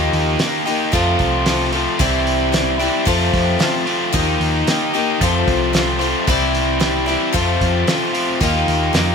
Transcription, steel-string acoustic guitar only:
Already playing: D#3 F3 A#3 D#4 G4 D#5
0.40 A#3 D#4 G4
0.44 D#5
0.66 A#3 D#4 G4 D#5
0.92 F3 C4 F4 A4 C5
1.46 C4 F4 A4 C5
1.72 F4 A4 C5
1.99 C4 E4 G4 D5
2.52 C4 E4 G4 D5
2.79 E4 G4 D5
3.05 F3 C4 F4 A4 C5
3.59 C4 F4 A4 C5
4.13 D#3 F3 A#3 D#4 G4 D#5
4.67 A#3 D#4 G4 D#5
4.94 A#3 D#4 G4 D#5
5.21 F3 C4 F4 A4 C5
5.73 C4 F4 A4
5.77 C5
5.99 F4 A4 C5
6.27 C4 E4 G4 D5
6.80 C4 E4 G4 D5
7.06 E4 G4 D5
7.33 F3 C4 F4 A4 C5
7.87 C4 F4 A4 C5
8.41 D#3 A#3 D#4 F4 G4
8.93 A#3 D#4 F4 G4

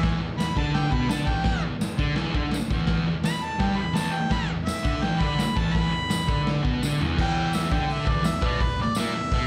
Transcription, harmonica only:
0.38 B5
0.57 A5
0.74 G5
0.93 B5
1.09 A5
1.27 G5
1.44 G5
3.25 B5
3.44 A5
3.61 G5
3.77 B5
3.95 A5
4.12 G5
4.31 B5
4.65 E5
5.03 G5
5.20 B5
5.57 A5
5.75 B5
7.21 G5
7.54 E5
7.72 G5
7.92 E5
8.09 D5
8.26 E5
8.46 D5
8.62 B4
8.81 D5
8.98 E5

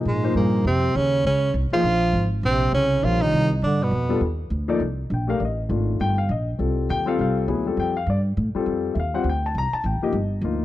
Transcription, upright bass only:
0.05 A#2
0.35 G2
0.64 F2
0.95 D#2
1.24 C#2
1.54 C2
1.71 muted upright bass stroke
1.83 A#1
2.13 G#1
2.43 A#1
2.73 C2
3.03 A#1
3.32 C2
3.62 G2
3.91 F2
4.20 D#2
4.50 D2
4.80 C2
5.10 A#1
5.40 A1
5.69 G#1
6.00 G1
6.29 A#1
6.59 C2
6.89 D#2
7.19 C2
7.48 D2
7.77 F2
8.06 G2
8.37 A2
8.55 muted upright bass stroke
8.66 F2
8.95 D#2
9.24 D2
9.55 C2
9.72 muted upright bass stroke
9.84 A1
10.01 muted upright bass stroke
10.12 G1
10.41 D2

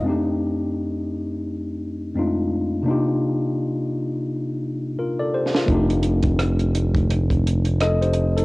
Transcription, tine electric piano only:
0.01 F2 G#3 C4
0.06 A3 D4 D#4 G4
2.14 F2 G#3 C4 D4 D#4
2.19 A3 F4
2.83 C3 A#3 D4
2.88 D#4 F4 G4
4.99 F4 A#4
5.19 A4 D5
5.34 G4 C5
5.56 F4 A#4
5.66 A3 C4 D4
5.72 D#4 G4
7.81 A4 D#5
8.02 G4 C5
8.37 D#4 A4

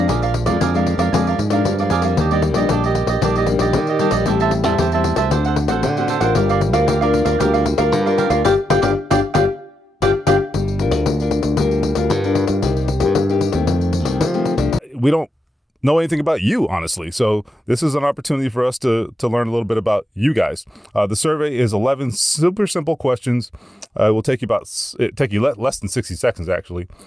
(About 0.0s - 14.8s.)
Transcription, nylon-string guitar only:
Already playing: F3 G#3 D4
0.08 A#2
0.46 F3 G#3 D4
0.60 F2
0.74 F3 G#3 D4
0.98 F3 G#3 D4
1.13 A#2 F3 G#3 D4
1.50 F3 G#3 D4
1.65 F2
1.79 F3 G#3 D4
2.03 G3 A#3 D4
2.18 D#3
2.31 G3 A#3 D4
2.55 G3 A#3 D4
2.70 A#2 G3 A#3 D4
3.22 D#3 G3 A#3 D4
3.47 G3 A#3 D4
3.74 A#2
4.00 G3 A#3 D4
4.26 A2 G3 C4 E4
4.65 G3 C4 E4
4.79 E3
4.94 G3 C4 E4
5.17 A3 C4 F#4
5.32 D3
5.69 A3 C4 F#4
5.84 A2
5.98 A3 C4 F#4
6.22 D4 F4 A#4
6.37 G3
6.73 D4 F4 A#4
6.88 D3
7.02 D4 F4 A#4
7.26 D4 F4 A#4
7.41 G3 D4 F4 A#4
7.78 D4 F4 A#4
7.92 D3
8.06 D4 F4 A#4
8.30 D4 F4 A#4
8.45 D4 F4 G4
8.70 D4 F4 G4
8.82 D4 F4 G4
9.11 D4 F4 G4
9.34 D4 F4 G4
10.02 D4 F4 G4
10.28 D4 F4 G4
10.55 G3
10.80 D4 F4 A#4
11.06 D3
11.21 D4 F4 A#4
11.59 G3 D4 F4 A#4
11.96 D4 F4 A#4
12.11 D3
12.25 D4 F4 A#4
12.63 C3 A#3 D#4 G4
13.00 A#3 D#4 G4
13.15 G2
13.29 A#3 D#4 G4
13.53 D#3 A3 C4
13.68 F2
14.06 D#3 A3 C4
14.21 C3
14.34 D#3 A3 C4
14.58 F3 A3 D4
14.73 A#2

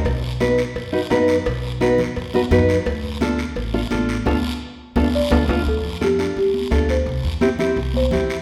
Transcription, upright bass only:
0.05 B1
0.75 F#2
1.10 F#2
1.46 B1
2.17 F#2
2.51 F#2
2.86 D2
3.56 A1
3.91 A1
4.26 D2
4.96 D2
5.31 D2
5.49 D2
5.66 D2
5.84 F2
6.36 D2
6.71 D2
7.06 C2
7.24 E2
7.76 C2
8.12 E2

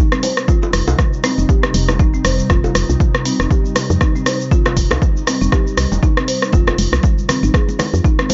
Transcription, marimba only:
Already playing: D#4
0.12 C4
0.23 C5
0.48 F4
0.63 F4
1.24 C4
1.38 D#4
1.49 G4
2.00 D#4
2.14 C4
2.25 C5
2.50 F4
2.64 F4
3.26 C4
3.40 D#4
3.51 G4
4.01 D#4
4.15 C4
4.26 C5
4.51 F4
4.66 F4
5.27 C4
5.41 D#4
5.52 G4
6.03 D#4
6.17 C4
6.28 C5
6.53 F4
6.67 F4
7.29 C4
7.43 D#4
7.54 G#4
8.04 D#4
8.19 C4
8.30 C5

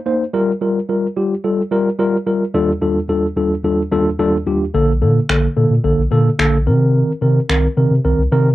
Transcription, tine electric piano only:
0.06 A#3 D#4 C5
0.34 G3 F4 A#4
0.61 G3 F4 A#4
0.89 G3 F4 A#4
1.16 G3 F4 G4
1.44 G3 F4 A4
1.71 G3 F4 A#4
1.99 G3 F4 A#4
2.26 G3 F4 A#4
2.54 D#2 G3 D4 F4 A4
2.81 D#2 G3 D4 F4 A4
3.09 D#2 G3 D4 F4 A4
3.36 D#2 G3 D4 F4 A4
3.64 D#2 G3 D4 F4 A4
3.91 D#2 G3 D4 F4 A4
4.19 D#2 G3 D4 F4 A4
4.46 D#2 G3 D4 F4 G4
4.74 D3 A#3 A4
5.02 D3 A#3 A4
5.29 D3 A#3 A4
5.56 D3 A#3 A4
5.84 D3 A#3 A4
6.12 D3 A#3 A4
6.39 D3 A#3 A4
6.67 D#3 C4 A#4
7.22 D#3 C4 A#4
7.49 D#3 C4 A#4
7.77 D#3 C4 A#4
8.04 D#3 C4 A#4
8.32 D#3 C4 A#4

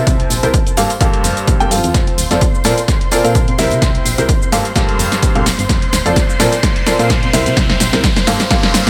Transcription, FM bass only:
0.07 C2
0.30 A#1
0.43 C2
0.77 G2
1.01 A#1
1.24 F1
1.47 A#1
1.71 G2
1.84 E2
1.94 F1
2.18 D1
2.31 F1
2.65 A#2
3.24 A#2
3.58 C2
3.71 C3
3.82 C2
4.05 A#1
4.18 C2
4.52 G2
4.76 A#1
4.99 F1
5.35 A#1
5.59 G1
5.69 F1
5.93 D1
6.06 F1
6.40 A#2
6.99 A#2
7.33 C2
7.46 C3
7.57 C2
7.80 A#1
7.93 C2
8.27 G2
8.87 C2

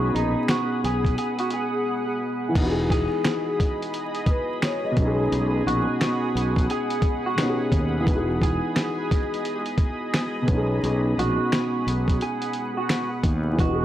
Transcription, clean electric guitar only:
Already playing: F#4
0.15 D#4
0.50 F#4
0.85 G#4
1.18 G#4
1.40 F#4
1.54 G#4
2.91 G#4
5.67 F#4
6.71 G#4
7.26 F#4
8.43 G#4
11.19 F#4
12.22 G#4
12.77 F#4
13.60 F#4

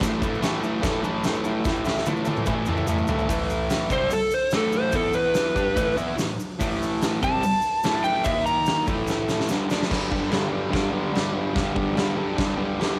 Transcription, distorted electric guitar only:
0.01 A2 E3 A3
0.22 A2 E3 A3
0.42 A2 E3 A3
0.62 A2 E3 A3
0.82 A2 E3 A3
1.03 A2 E3 A3
1.25 A2 E3 A3
1.45 A2 E3 A3
1.66 A2 E3 A3
1.85 A2 E3 A3
2.06 A2 E3 A3
2.26 A2 E3 A3
2.47 A2 E3 A3
2.68 A2 E3 A3
2.88 A2 E3 A3
3.09 A2 E3 A3
3.29 A2 E3 A3
3.90 C3 G3 C4
4.11 muted distorted electric guitar stroke
4.52 A2 E3 A3
4.93 E3 B3 E4
5.55 G3 D4 G4
5.75 A2 E3 A3
5.96 E3 B3 E4
6.17 A2 E3
6.59 A2 E3 A3
7.21 C3 G3 C4
7.42 muted distorted electric guitar stroke
7.84 A2 E3 A3
8.25 D#3 A#3 D#4
8.87 A2 E3 A3
9.49 G2 D3 G3
9.69 D3 A3 D4
9.90 G2 D3 G3
10.11 G2 D3 G3
10.31 G2 D3 G3
10.51 G2 D3 G3
10.70 G2 D3 G3
10.91 G2 D3 G3
11.12 G2 D3 G3
11.33 G2 D3 G3
11.54 G2 D3 G3
11.74 G2 D3 G3
11.96 G2 D3 G3
12.17 G2 D3 G3
12.37 G2 D3 G3
12.57 G2 D3 G3
12.79 G2 D3 G3

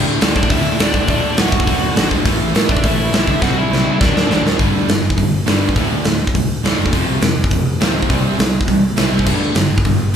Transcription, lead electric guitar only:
0.37 D4 D5
0.50 E4 E5
0.80 D4 D5
1.09 D4 D5
1.38 F#4 F#5
2.71 D4 D5
2.86 E4 E5
3.16 E4 E5
3.43 F#4 F#5
3.58 E4 E5
4.00 D4 D5

